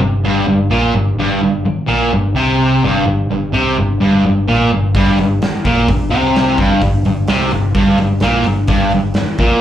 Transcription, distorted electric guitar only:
0.01 G2
0.25 G2
0.48 G2
0.71 A#2
0.94 G2
1.19 G2
1.43 G2
1.65 muted distorted electric guitar stroke
1.87 A#2
2.13 G2
2.36 C3
2.84 G2
3.06 G2
3.31 G2
3.53 C3
3.78 G2
4.00 G2
4.26 G2
4.48 A#2
4.73 G2
4.96 G2
5.21 G2
5.42 muted distorted electric guitar stroke
5.65 A#2
5.88 G2
6.10 C3
6.58 G2
6.83 G2
7.05 G2
7.29 C3
7.52 G2
7.75 G2
8.00 G2
8.22 A#2
8.46 G2
8.67 G2
8.94 G2
9.18 muted distorted electric guitar stroke
9.39 A#2

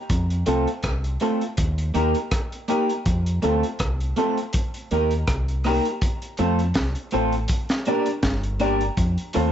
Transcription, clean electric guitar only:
0.46 A3 C4 F4 A4
1.21 A3 C4 F4 A4
1.94 A#3 D#4 G4 A#4
2.68 A#3 D#4 G4 A#4
3.42 A3 C4 F4 A4
4.16 A3 C4 F4 A4
4.91 A#3 D#4 G4 A#4
5.65 A#3 D#4 G4 A#4
6.39 A3 C4 F4 A4
7.12 A3 C4 F4 A4
7.87 A#3 D4 G4 A#4
8.60 A#3 D4 G4 A#4
9.34 A3 C4 F4 A4

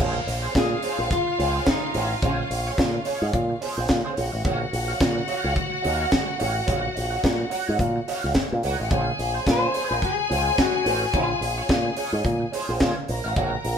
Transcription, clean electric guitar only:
0.00 C#4 G#4 C5
0.15 muted clean electric guitar stroke
0.27 muted clean electric guitar stroke
0.42 C#4 G#4 C5
0.55 muted clean electric guitar stroke
0.71 muted clean electric guitar stroke
0.83 C#4 G#4 C5
0.99 C#4 G#4 C5
1.10 muted clean electric guitar stroke
1.27 muted clean electric guitar stroke
1.38 C#4 G#4 C5
1.54 C#4 G#4 C5
1.82 muted clean electric guitar stroke
1.95 C#4 G#4 C5
2.11 muted clean electric guitar stroke
2.23 C#4 G#4 C5
2.39 muted clean electric guitar stroke
2.52 muted clean electric guitar stroke
2.67 C#4 G#4 C#5
2.79 muted clean electric guitar stroke
2.94 muted clean electric guitar stroke
3.05 C#4 G#4 C#5
3.21 C#4 G#4 C#5
3.34 muted clean electric guitar stroke
3.50 muted clean electric guitar stroke
3.61 C#4 G#4 C5
3.77 C#4 G#4 C5
3.89 muted clean electric guitar stroke
4.05 C#4 G#4 C5
4.17 muted clean electric guitar stroke
4.32 muted clean electric guitar stroke
4.44 F#4 C#5 F5
4.61 muted clean electric guitar stroke
4.72 muted clean electric guitar stroke
4.88 F#4 C#5 F5
5.00 muted clean electric guitar stroke
5.15 muted clean electric guitar stroke
5.28 F#4 C#5 F5
5.44 F#4 C#5 F5
5.56 muted clean electric guitar stroke
5.71 muted clean electric guitar stroke
5.82 F#4 C#5 F5
5.99 F#4 C#5 F5
6.26 muted clean electric guitar stroke
6.38 F#4 C#5 F5
6.54 muted clean electric guitar stroke
6.66 F#4 C#5 F5
6.82 muted clean electric guitar stroke
6.95 muted clean electric guitar stroke
7.10 F#4 C#5 F#5
7.23 muted clean electric guitar stroke
7.38 muted clean electric guitar stroke
7.50 F#4 C#5 F#5
7.67 F#4 C#5 F#5
7.80 muted clean electric guitar stroke
7.96 muted clean electric guitar stroke
8.08 F#4 C#5 F5
8.23 F#4 C#5 F5
8.35 muted clean electric guitar stroke
8.52 muted clean electric guitar stroke
8.63 F#4 C#5 F#5
8.80 muted clean electric guitar stroke
8.92 C#4 G#4 C5
9.08 muted clean electric guitar stroke
9.20 muted clean electric guitar stroke
9.34 C#4 G#4 C5
9.47 muted clean electric guitar stroke
9.62 muted clean electric guitar stroke
9.74 C#4 G#4 C5
9.89 C#4 G#4 C5
10.02 muted clean electric guitar stroke
10.17 muted clean electric guitar stroke
10.29 C#4 G#4 C5
10.46 C#4 G#4 C5
10.74 muted clean electric guitar stroke
10.85 C#4 G#4 C5
11.01 muted clean electric guitar stroke
11.13 C#4 G#4 C5
11.29 muted clean electric guitar stroke
11.42 muted clean electric guitar stroke
11.58 C#4 G#4 C#5
11.70 muted clean electric guitar stroke
11.85 muted clean electric guitar stroke
11.97 C#4 G#4 C#5
12.13 C#4 G#4 C#5
12.25 muted clean electric guitar stroke
12.40 muted clean electric guitar stroke
12.52 C#4 G#4 C5
12.68 C#4 G#4 C5
12.80 C#4 G#4 C5
12.97 muted clean electric guitar stroke
13.08 muted clean electric guitar stroke
13.24 F#4 C#5 F5
13.36 F#4 C#5 F5
13.53 muted clean electric guitar stroke
13.64 muted clean electric guitar stroke

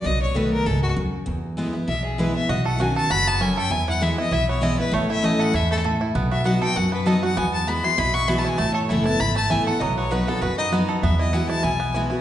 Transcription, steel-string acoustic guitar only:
0.04 B2
0.35 D#3 A3 B3 F#4
0.66 G#2
0.96 F#2
1.26 E2
1.57 E3 G#3 B3 E4
1.73 B3 E4
1.88 B2
2.18 E3 G#3 B3 E4
2.35 B3 E4
2.49 B2
2.78 B2 D#3 C#4 F#4
3.11 G#2
3.40 F#2
3.70 E2
4.00 E3 G#3 B3 E4
4.17 B3 E4
4.31 B2
4.61 E3 G#3 B3 E4
4.78 B3 E4
4.92 A2
5.22 E3 A3 C#4 E4
5.53 G#2
5.84 A2
6.15 B2
6.44 F#3 B3 D#4 F#4
6.62 D#4 F#4
6.76 F#2
7.06 F#3 B3 D#4 F#4
7.23 D#4 F#4
7.37 E2
7.67 E3 G#3 B3 F#4
7.84 B3 F#4
7.98 B2
8.28 E3 G#3 B3 F#4
8.58 A2
8.90 E3 A3 B3 E4
9.06 B3 E4
9.21 E2
9.50 E3 A3 B3 E4
9.67 B3 E4
9.81 B2
10.11 F#3 B3 D#4 F#4
10.27 D#4 F#4
10.42 F#2
10.72 F#3 B3 D#4 F#4
11.04 E2
11.33 E3 G#3 B3 F#4
11.64 B2
11.95 E3 G#3 B3 F#4
12.11 B3 F#4

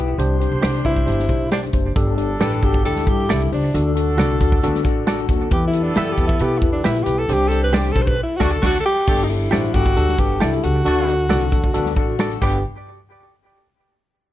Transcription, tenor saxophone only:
0.85 E4
1.52 D4
2.41 A4
2.64 G4
2.86 A4
3.09 G4
3.31 E4
3.54 D4
5.53 G4
5.68 E4
5.83 D4
5.98 A4
6.13 G4
6.27 E4
6.42 G4
6.58 E4
6.73 D4
6.88 E4
7.04 G4
7.19 A4
7.33 G4
7.48 A4
7.64 B4
7.78 G4
7.92 A4
8.02 C5
8.07 B4
8.23 E4
8.37 F#4
8.52 A4
8.66 F#4
8.80 A4
8.85 G4
9.24 D#4
9.29 E4
9.75 F#4
10.20 G4
10.42 E4
10.64 F#4
12.42 G4

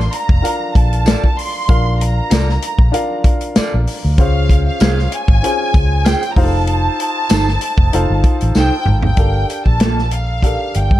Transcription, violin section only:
Already playing: C6
0.13 A#5
0.75 A5
1.37 C6
2.01 A#5
4.20 F5
4.67 F5
5.12 G#5
6.06 G5
6.31 A#5
6.37 A5
8.57 G5
9.06 G5
9.68 A5
10.13 F5
10.77 G5

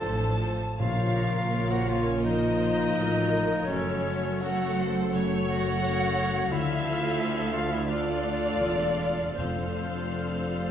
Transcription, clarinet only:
Already playing: A4
0.81 F4
1.71 F#4
1.89 F4
2.08 C#4
2.25 D#4
3.68 C#4
4.42 F#4
5.49 F#4
6.52 E4
7.53 F4
7.72 E4
7.90 D4
9.38 C4

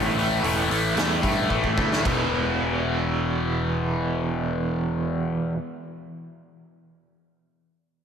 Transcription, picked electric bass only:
Already playing: A1
0.44 E1
0.70 A1
0.97 E2
1.23 G2
1.50 A1
1.77 D2
2.05 E1

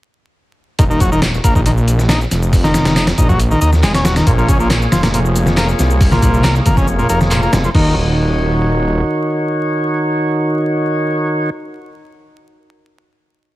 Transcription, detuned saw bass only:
0.79 D#1
1.44 A#1
2.31 F1
3.18 A#1
3.61 D#2
3.83 D#1
4.27 A#1
4.92 F1
5.79 C2
6.66 F1
7.09 F1
7.53 F1
7.75 D#1

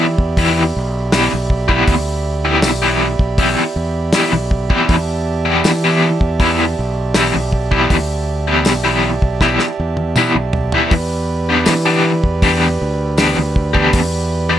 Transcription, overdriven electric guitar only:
0.38 E3 B3 E4 G4
1.12 E3 B3 E4 G4
1.32 muted overdriven electric guitar stroke
1.68 E3 B3 E4 G4
2.45 E3 B3 E4 G4
2.82 E3 B3 E4 G4
3.38 E3 B3 E4 G4
4.14 E3 B3 E4 G4
4.32 muted overdriven electric guitar stroke
4.70 E3 B3 E4 G4
5.45 E3 B3 E4 G4
5.84 E3 B3 E4 G4
6.40 E3 B3 E4 G4
7.15 E3 B3 E4 G4
7.35 muted overdriven electric guitar stroke
7.71 E3 B3 E4 G4
8.47 E3 B3 E4 G4
8.84 E3 B3 E4 G4
9.41 E3 B3 E4 G4
10.17 E3 B3 E4 G4
10.36 muted overdriven electric guitar stroke
10.74 E3 B3 E4 G4
11.49 E3 B3 D4 G4
11.86 E3 B3 D4 G4
12.43 E3 B3 D4 G4
13.18 E3 B3 D4 G4
13.38 muted overdriven electric guitar stroke
13.73 E3 B3 D4 G4
14.49 E3 B3 D4 G4

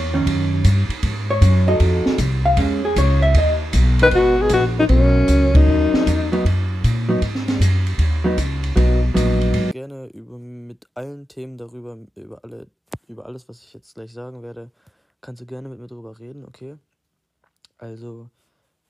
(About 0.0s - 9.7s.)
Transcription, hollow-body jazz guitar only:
Already playing: C#5
0.14 D#3 C#4
1.31 C#5
1.68 D#4 F#4 A4 D#5
2.46 F5
2.58 G#3 C#4
2.85 G#4
2.98 C#5
3.22 E5
3.38 D#5
6.32 F#3 B3 D#4
7.09 F#3 B3 D#4
8.24 F#3 B3 D#4
8.76 F#3 B3 D#4
9.14 F#3 B3 D#4

